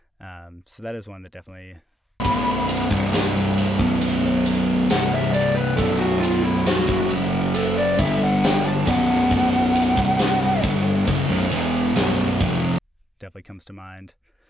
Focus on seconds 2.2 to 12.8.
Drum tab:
RD |x-x-x-x-x-x-x-x-|x-x-x-x-x-x-x-x-|x-x-x-x-x-x-x-x-|
SD |----o-------o---|----o-------o--o|----o-------o---|
BD |o--o---o--------|o----o----o---o-|o--o--o-o-----o-|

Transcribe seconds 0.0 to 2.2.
Um, so that is one that definitely